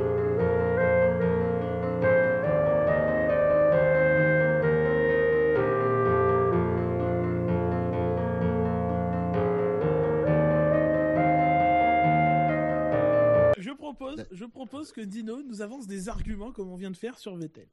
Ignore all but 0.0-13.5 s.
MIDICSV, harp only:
0, 0, Header, 1, 2, 480
1, 0, Start_track
1, 0, Tempo, 832178
1, 1164, Time_signature, 4, 2, 24, 8
1, 1164, Tempo, 852273
1, 2124, Tempo, 891530
1, 2604, Tempo, 947867
1, 5004, Tempo, 906344
1, 5964, Tempo, 870827
1, 7270, End_track
2, 0, Start_track
2, 0, Title_t, "Harp"
2, 0, Program_c, 0, 46
2, 0, Note_on_c, 0, 34, 38
2, 0, Note_on_c, 0, 41, 29
2, 0, Note_on_c, 0, 58, 28
2, 0, Note_on_c, 0, 60, 30
2, 0, Note_on_c, 0, 62, 33
2, 94, Note_off_c, 0, 60, 0
2, 101, Note_on_c, 0, 60, 28
2, 219, Note_off_c, 0, 41, 0
2, 225, Note_on_c, 0, 41, 29
2, 336, Note_off_c, 0, 60, 0
2, 343, Note_on_c, 0, 60, 32
2, 456, Note_off_c, 0, 41, 0
2, 463, Note_on_c, 0, 41, 32
2, 580, Note_off_c, 0, 58, 0
2, 586, Note_on_c, 0, 58, 30
2, 693, Note_off_c, 0, 41, 0
2, 700, Note_on_c, 0, 41, 31
2, 802, Note_off_c, 0, 60, 0
2, 809, Note_on_c, 0, 60, 30
2, 923, Note_off_c, 0, 62, 0
2, 930, Note_on_c, 0, 62, 34
2, 1046, Note_off_c, 0, 60, 0
2, 1053, Note_on_c, 0, 60, 33
2, 1164, Note_on_c, 0, 32, 45
2, 1188, Note_off_c, 0, 62, 0
2, 1190, Note_off_c, 0, 34, 0
2, 1192, Note_off_c, 0, 41, 0
2, 1277, Note_off_c, 0, 60, 0
2, 1284, Note_on_c, 0, 60, 31
2, 1401, Note_on_c, 0, 39, 33
2, 1518, Note_off_c, 0, 58, 0
2, 1525, Note_on_c, 0, 58, 30
2, 1637, Note_off_c, 0, 39, 0
2, 1644, Note_on_c, 0, 39, 33
2, 1754, Note_off_c, 0, 60, 0
2, 1761, Note_on_c, 0, 60, 33
2, 1882, Note_on_c, 0, 63, 35
2, 1992, Note_off_c, 0, 60, 0
2, 1999, Note_on_c, 0, 60, 31
2, 2115, Note_off_c, 0, 39, 0
2, 2122, Note_on_c, 0, 39, 33
2, 2237, Note_off_c, 0, 60, 0
2, 2244, Note_on_c, 0, 60, 35
2, 2359, Note_off_c, 0, 39, 0
2, 2366, Note_on_c, 0, 39, 31
2, 2483, Note_off_c, 0, 58, 0
2, 2489, Note_on_c, 0, 58, 29
2, 2602, Note_off_c, 0, 39, 0
2, 2608, Note_on_c, 0, 39, 32
2, 2718, Note_off_c, 0, 60, 0
2, 2724, Note_on_c, 0, 60, 31
2, 2838, Note_off_c, 0, 63, 0
2, 2844, Note_on_c, 0, 63, 32
2, 2956, Note_off_c, 0, 60, 0
2, 2962, Note_on_c, 0, 60, 32
2, 3079, Note_on_c, 0, 34, 40
2, 3097, Note_off_c, 0, 32, 0
2, 3099, Note_off_c, 0, 39, 0
2, 3100, Note_off_c, 0, 63, 0
2, 3201, Note_off_c, 0, 60, 0
2, 3207, Note_on_c, 0, 60, 28
2, 3332, Note_on_c, 0, 41, 27
2, 3445, Note_off_c, 0, 58, 0
2, 3451, Note_on_c, 0, 58, 29
2, 3566, Note_off_c, 0, 41, 0
2, 3572, Note_on_c, 0, 41, 27
2, 3691, Note_off_c, 0, 60, 0
2, 3697, Note_on_c, 0, 60, 28
2, 3810, Note_on_c, 0, 62, 32
2, 3925, Note_off_c, 0, 60, 0
2, 3931, Note_on_c, 0, 60, 27
2, 4049, Note_off_c, 0, 41, 0
2, 4055, Note_on_c, 0, 41, 28
2, 4167, Note_off_c, 0, 60, 0
2, 4174, Note_on_c, 0, 60, 30
2, 4276, Note_off_c, 0, 41, 0
2, 4282, Note_on_c, 0, 41, 28
2, 4399, Note_off_c, 0, 58, 0
2, 4405, Note_on_c, 0, 58, 28
2, 4521, Note_off_c, 0, 41, 0
2, 4527, Note_on_c, 0, 41, 29
2, 4642, Note_off_c, 0, 60, 0
2, 4648, Note_on_c, 0, 60, 28
2, 4763, Note_off_c, 0, 62, 0
2, 4770, Note_on_c, 0, 62, 28
2, 4882, Note_off_c, 0, 60, 0
2, 4889, Note_on_c, 0, 60, 30
2, 4995, Note_on_c, 0, 32, 39
2, 5022, Note_off_c, 0, 41, 0
2, 5023, Note_off_c, 0, 34, 0
2, 5023, Note_off_c, 0, 62, 0
2, 5119, Note_off_c, 0, 60, 0
2, 5125, Note_on_c, 0, 60, 27
2, 5245, Note_on_c, 0, 39, 28
2, 5357, Note_off_c, 0, 58, 0
2, 5364, Note_on_c, 0, 58, 28
2, 5482, Note_off_c, 0, 39, 0
2, 5488, Note_on_c, 0, 39, 29
2, 5607, Note_off_c, 0, 60, 0
2, 5613, Note_on_c, 0, 60, 29
2, 5735, Note_on_c, 0, 63, 32
2, 5838, Note_off_c, 0, 60, 0
2, 5844, Note_on_c, 0, 60, 30
2, 5952, Note_off_c, 0, 39, 0
2, 5958, Note_on_c, 0, 39, 29
2, 6078, Note_off_c, 0, 60, 0
2, 6084, Note_on_c, 0, 60, 32
2, 6196, Note_off_c, 0, 39, 0
2, 6203, Note_on_c, 0, 39, 30
2, 6308, Note_off_c, 0, 58, 0
2, 6315, Note_on_c, 0, 58, 27
2, 6438, Note_off_c, 0, 39, 0
2, 6445, Note_on_c, 0, 39, 31
2, 6559, Note_off_c, 0, 60, 0
2, 6565, Note_on_c, 0, 60, 32
2, 6681, Note_off_c, 0, 63, 0
2, 6688, Note_on_c, 0, 63, 34
2, 6798, Note_off_c, 0, 60, 0
2, 6805, Note_on_c, 0, 60, 34
2, 6930, Note_on_c, 0, 34, 45
2, 6941, Note_off_c, 0, 32, 0
2, 6945, Note_off_c, 0, 39, 0
2, 6946, Note_off_c, 0, 63, 0
2, 7039, Note_off_c, 0, 60, 0
2, 7046, Note_on_c, 0, 60, 32
2, 7163, Note_on_c, 0, 41, 33
2, 7270, Note_off_c, 0, 34, 0
2, 7270, Note_off_c, 0, 41, 0
2, 7270, Note_off_c, 0, 58, 0
2, 7270, Note_off_c, 0, 60, 0
2, 7270, End_track
0, 0, End_of_file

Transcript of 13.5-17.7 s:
Je propose, je propose que Dino nous avance des arguments comme on vient de faire sur Vettel.